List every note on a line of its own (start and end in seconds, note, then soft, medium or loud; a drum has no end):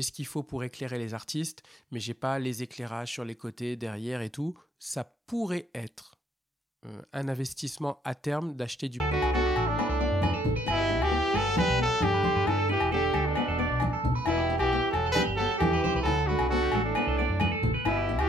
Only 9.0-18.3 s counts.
9.00 9.16 D2 medium
9.00 9.11 F#3 medium
9.00 9.11 A4 medium
9.11 9.32 D3 medium
9.11 9.28 D4 medium
9.11 9.32 F#4 medium
9.11 9.32 B4 medium
9.22 9.50 C2 medium
9.22 low agogo medium
9.34 9.71 D3 medium
9.34 9.51 B3 medium
9.34 9.69 F#4 medium
9.34 9.44 A4 medium
9.46 9.55 G4 medium
9.56 9.74 A1 medium
9.56 9.77 A4 medium
9.56 muted conga soft
9.56 low agogo medium
9.68 10.46 A2 medium
9.68 10.45 D4 medium
9.78 9.95 B3 medium
9.78 9.89 B4 medium
9.78 muted conga soft
9.78 low agogo medium
9.89 10.08 C2 medium
9.89 10.00 A4 medium
10.00 10.17 B3 medium
10.00 10.22 D5 medium
10.00 muted conga soft
10.12 10.30 F#2 medium
10.22 10.40 D4 medium
10.22 10.33 B4 medium
10.22 high conga medium
10.22 low agogo medium
10.34 10.55 A4 medium
10.45 10.55 A1 medium
10.45 10.62 D4 medium
10.45 low conga medium
10.56 10.66 B4 medium
10.66 11.01 G1 medium
10.66 11.04 E4 medium
10.66 10.78 B4 medium
10.66 muted steel-string acoustic guitar stroke medium
10.66 muted conga soft
10.66 low agogo medium
10.72 11.06 B2 medium
10.78 11.00 G4 medium
10.89 11.06 D4 medium
11.01 11.20 D2 medium
11.01 11.40 E3 medium
11.01 11.11 F#4 medium
11.01 11.37 G4 medium
11.01 low agogo medium
11.11 11.28 B3 medium
11.11 11.33 G4 medium
11.33 11.53 G1 medium
11.33 11.50 A3 medium
11.33 11.58 A4 loud
11.33 11.45 B4 medium
11.33 muted conga soft
11.33 low agogo medium
11.38 11.59 F#3 medium
11.46 11.56 A4 medium
11.56 11.73 B3 medium
11.56 11.78 G4 medium
11.56 11.78 B4 loud
11.56 muted conga soft
11.56 high conga medium
11.56 low agogo medium
11.60 11.79 G3 medium
11.68 11.87 B1 medium
11.78 12.05 F#3 medium
11.78 11.96 B3 medium
11.78 12.05 A4 loud
11.78 muted conga soft
12.01 12.21 G2 medium
12.01 12.48 D3 medium
12.01 12.19 D4 medium
12.01 12.49 G4 medium
12.01 high conga medium
12.01 low agogo medium
12.14 12.24 B4 medium
12.23 12.41 D4 medium
12.23 12.35 C5 medium
12.23 high conga medium
12.36 12.45 G2 medium
12.36 12.57 B4 medium
12.47 12.75 G2 medium
12.47 12.69 D3 medium
12.47 12.64 E4 medium
12.47 12.69 A4 loud
12.47 muted conga soft
12.47 low agogo medium
12.59 12.69 A4 medium
12.69 12.90 E3 medium
12.69 12.86 D4 medium
12.69 12.91 G4 medium
12.69 12.91 B4 medium
12.80 13.09 E1 medium
12.80 low agogo medium
12.92 13.28 D3 medium
12.92 13.09 B3 medium
12.92 13.28 G4 medium
12.92 13.03 A4 medium
13.03 13.13 G4 medium
13.14 13.33 D2 medium
13.14 13.35 A4 medium
13.14 muted steel-string acoustic guitar stroke medium
13.14 muted conga soft
13.14 low agogo medium
13.26 14.04 B2 medium
13.26 14.04 D4 medium
13.35 13.54 B3 medium
13.35 13.47 B4 medium
13.35 muted conga soft
13.35 low agogo medium
13.48 13.67 E1 medium
13.48 13.58 A4 medium
13.59 13.75 B3 medium
13.59 13.80 D5 medium
13.59 muted conga soft
13.70 13.89 B1 medium
13.80 13.98 D4 medium
13.80 high conga medium
13.80 low agogo medium
13.93 14.14 A4 medium
14.04 14.13 B1 medium
14.04 14.21 D4 medium
14.04 low conga medium
14.15 14.26 B4 medium
14.25 14.59 E1 medium
14.25 14.58 B2 medium
14.25 14.57 E4 medium
14.25 14.43 E4 medium
14.25 14.38 B4 medium
14.25 muted conga soft
14.25 low agogo medium
14.38 14.59 G4 medium
14.50 14.66 D4 medium
14.59 14.78 B1 medium
14.59 14.91 E3 medium
14.59 14.70 F#4 medium
14.59 14.90 G4 medium
14.59 low agogo medium
14.72 14.89 B3 medium
14.72 14.93 G4 medium
14.91 15.12 E1 medium
14.91 15.14 F#3 medium
14.91 15.11 A4 medium
14.91 muted conga soft
14.91 low agogo medium
15.06 15.16 A4 medium
15.12 15.25 G3 medium
15.12 15.23 B4 loud
15.12 low agogo medium
15.16 15.34 B3 medium
15.16 15.38 G4 medium
15.16 muted conga soft
15.16 high conga medium
15.27 15.46 G1 medium
15.36 15.58 F#3 medium
15.36 15.56 B3 medium
15.36 15.50 G4 medium
15.36 15.58 A4 loud
15.36 muted conga soft
15.51 15.72 A4 medium
15.58 15.79 E2 medium
15.58 16.02 E3 medium
15.58 16.01 G4 medium
15.58 high conga medium
15.58 low agogo medium
15.63 15.79 D4 medium
15.73 15.83 B4 medium
15.84 15.94 C5 medium
15.84 muted steel-string acoustic guitar stroke medium
15.84 high conga medium
15.94 16.04 C2 medium
15.94 16.17 B4 medium
16.02 16.34 D2 loud
16.02 16.28 F#3 medium
16.02 16.28 A4 loud
16.02 low agogo medium
16.06 16.23 E4 medium
16.06 muted conga soft
16.18 16.28 A4 medium
16.27 16.48 D3 medium
16.27 16.46 A3 medium
16.27 16.49 F#4 medium
16.27 16.50 B4 medium
16.39 16.67 C2 medium
16.39 low agogo medium
16.49 16.81 D3 medium
16.49 16.68 B3 medium
16.49 16.81 F#4 loud
16.49 16.62 A4 medium
16.63 16.73 G4 medium
16.72 16.92 A1 medium
16.72 16.91 A3 medium
16.72 16.95 A4 medium
16.72 muted conga soft
16.72 low agogo medium
16.83 17.58 A2 medium
16.83 17.59 D4 medium
16.95 17.13 B3 medium
16.95 17.06 B4 medium
16.95 muted conga soft
16.95 low agogo medium
17.07 17.26 C2 medium
17.07 17.18 A4 medium
17.18 17.35 B3 medium
17.18 17.40 D5 medium
17.18 muted conga soft
17.29 17.48 F#2 medium
17.40 17.58 A3 medium
17.40 17.51 B4 medium
17.40 high conga medium
17.40 low agogo medium
17.52 17.73 A4 medium
17.62 17.72 A1 medium
17.62 17.80 D4 medium
17.62 low conga medium
17.74 17.84 B4 medium
17.85 18.19 G1 medium
17.85 18.23 B2 medium
17.85 18.02 E4 medium
17.85 18.21 E4 medium
17.85 17.96 B4 medium
17.85 muted conga soft
17.85 low agogo medium
17.97 18.18 G4 medium
18.09 18.25 D4 medium
18.19 18.29 D2 medium
18.19 18.29 E3 medium
18.19 18.29 F#4 medium
18.19 18.29 G4 medium
18.19 low agogo medium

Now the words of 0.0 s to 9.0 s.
ce qu'il faut pour éclairer les artistes, mais j'ai pas les éclairages sur les côtés, derrière et tout. Ça pourrait être euh, un investissement à terme d'acheter du